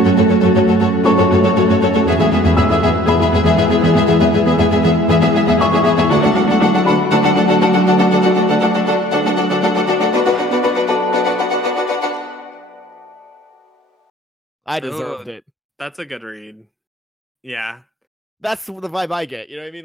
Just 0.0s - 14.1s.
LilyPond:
<<
  \new Staff \with { instrumentName = "Felt piano" } { \time 4/4 \key d \lydian \tempo 4 = 119 r2 <cis'' cis'''>2~ | <cis'' cis'''>4 e'''4 b''2~ | b''4 r2 cis'''4~ | cis'''4. b''2~ b''8~ |
b''8 r2. r8 | r4. <a' a''>2~ <a' a''>8 | r1 | }
  \new Staff \with { instrumentName = "Violin section" } { \time 4/4 \key d \lydian <a' cis''>16 <a' cis''>16 <a' cis''>16 <a' cis''>16 <a' cis''>16 <a' cis''>16 <a' cis''>16 r16 <a' cis''>16 <a' cis''>16 <a' cis''>16 <a' cis''>16 <a' cis''>16 <a' cis''>16 <a' cis''>16 <a' cis''>16 | <gis' e''>16 <gis' e''>16 <gis' e''>16 <gis' e''>16 <gis' e''>16 <gis' e''>16 <gis' e''>16 r16 <gis' e''>16 <gis' e''>16 <gis' e''>16 <gis' e''>16 <gis' e''>16 <gis' e''>16 <gis' e''>16 <gis' e''>16 | <gis' e''>16 <gis' e''>16 <gis' e''>16 <gis' e''>16 <gis' e''>16 <gis' e''>16 <gis' e''>16 r16 <gis' e''>16 <gis' e''>16 <gis' e''>16 <gis' e''>16 <gis' e''>16 <gis' e''>16 <gis' e''>16 <gis' e''>16 | <a' fis''>16 <a' fis''>16 <a' fis''>16 <a' fis''>16 <a' fis''>16 <a' fis''>16 <a' fis''>16 r16 <a' fis''>16 <a' fis''>16 <a' fis''>16 <a' fis''>16 <a' fis''>16 <a' fis''>16 <a' fis''>16 <a' fis''>16 |
<a' fis''>16 <a' fis''>16 <a' fis''>16 <a' fis''>16 <a' fis''>16 <a' fis''>16 <a' fis''>16 r16 <a' fis''>16 <a' fis''>16 <a' fis''>16 <a' fis''>16 <a' fis''>16 <a' fis''>16 <a' fis''>16 <a' fis''>16 | <b' fis''>16 <b' fis''>16 <b' fis''>16 <b' fis''>16 <b' fis''>16 <b' fis''>16 <b' fis''>16 r16 <b' fis''>16 <b' fis''>16 <b' fis''>16 <b' fis''>16 <b' fis''>16 <b' fis''>16 <b' fis''>16 <b' fis''>16 | r1 | }
  \new Staff \with { instrumentName = "Viola section" } { \time 4/4 \key d \lydian <a fis'>16 <a fis'>16 <a fis'>16 <a fis'>16 <a fis'>16 <a fis'>16 <a fis'>16 r16 <a fis'>16 <a fis'>16 <a fis'>16 <a fis'>16 <a fis'>16 <a fis'>16 <a fis'>16 <a fis'>16 | <b gis'>16 <b gis'>16 <b gis'>16 <b gis'>16 <b gis'>16 <b gis'>16 <b gis'>16 r16 <b gis'>16 <b gis'>16 <b gis'>16 <b gis'>16 <b gis'>16 <b gis'>16 <b gis'>16 <b gis'>16 | <b gis'>16 <b gis'>16 <b gis'>16 <b gis'>16 <b gis'>16 <b gis'>16 <b gis'>16 r16 <b gis'>16 <b gis'>16 <b gis'>16 <b gis'>16 <b gis'>16 <b gis'>16 <b gis'>16 <b gis'>16 | <d' fis'>16 <d' fis'>16 <d' fis'>16 <d' fis'>16 <d' fis'>16 <d' fis'>16 <d' fis'>16 r16 <d' fis'>16 <d' fis'>16 <d' fis'>16 <d' fis'>16 <d' fis'>16 <d' fis'>16 <d' fis'>16 <d' fis'>16 |
<d' fis'>16 <d' fis'>16 <d' fis'>16 <d' fis'>16 <d' fis'>16 <d' fis'>16 <d' fis'>16 r16 <d' fis'>16 <d' fis'>16 <d' fis'>16 <d' fis'>16 <d' fis'>16 <d' fis'>16 <d' fis'>16 <d' fis'>16 | <d' fis'>16 <d' fis'>16 <d' fis'>16 <d' fis'>16 <d' fis'>16 <d' fis'>16 <d' fis'>16 r16 <d' fis'>16 <d' fis'>16 <d' fis'>16 <d' fis'>16 <d' fis'>16 <d' fis'>16 <d' fis'>16 <d' fis'>16 | r1 | }
  \new Staff \with { instrumentName = "Ambient pad" } { \time 4/4 \key d \lydian <a cis' fis' a'>1 | <gis b e' e''>1~ | <gis b e' e''>1 | <fis a fis' d''>1~ |
<fis a fis' d''>1 | <fis b fis' d''>1 | r1 | }
  \new Staff \with { instrumentName = "Synth pluck" } { \clef bass \time 4/4 \key d \lydian fis16 a16 a16 fis16 a16 a16 fis16 r16 fis16 fis'16 a16 fis16 cis'16 a16 fis16 a16 | e16 gis16 gis16 e16 gis16 gis16 e16 r16 e16 e'16 gis16 e16 b16 gis16 e16 r16 | e16 gis16 gis16 e16 gis16 gis16 e16 r16 e16 e'16 gis16 e16 b16 gis16 e16 gis16 | d16 fis16 fis16 d16 fis16 fis16 d16 r16 d16 d'16 fis16 d16 a16 fis16 d16 r16 |
d16 fis16 fis16 d16 fis16 fis16 d16 r16 d16 d'16 fis16 d16 a16 fis16 d16 fis16 | b16 d'16 d'16 b16 r16 d'16 b16 r16 b16 b'16 d'16 b16 fis'16 d'16 b16 d'16 | r1 | }
  \new Staff \with { instrumentName = "Cello section" } { \clef bass \time 4/4 \key d \lydian fis,16 fis,16 fis,16 fis,16 fis,16 fis,16 fis,16 r16 fis,16 fis,16 fis,16 fis,16 fis,16 fis,16 fis,16 fis,16 | e,16 e,16 e,16 e,16 e,16 e,16 e,16 r16 e,16 e,16 e,16 e,16 e,16 e,16 e,16 e,16 | e,16 e,16 e,16 e,16 e,16 e,16 e,16 r16 e,16 e,16 e,16 e,16 e,16 e,16 e,16 e,16 | d,16 d,16 d,16 d,16 d,16 d,16 d,16 r16 d,16 d,16 d,16 d,16 d,16 d,16 d,16 d,16 |
d,16 d,16 d,16 d,16 d,16 d,16 d,16 r16 d,16 d,16 d,16 d,16 d,16 d,16 d,16 d,16 | b,16 b,16 b,16 b,16 b,16 b,16 b,16 r16 b,16 b,16 b,16 b,16 b,16 b,16 b,16 b,16 | r1 | }
>>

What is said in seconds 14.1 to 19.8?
I deserved Oh. it. That's a good read. Yeah. That's the vibe I get. You know what I mean?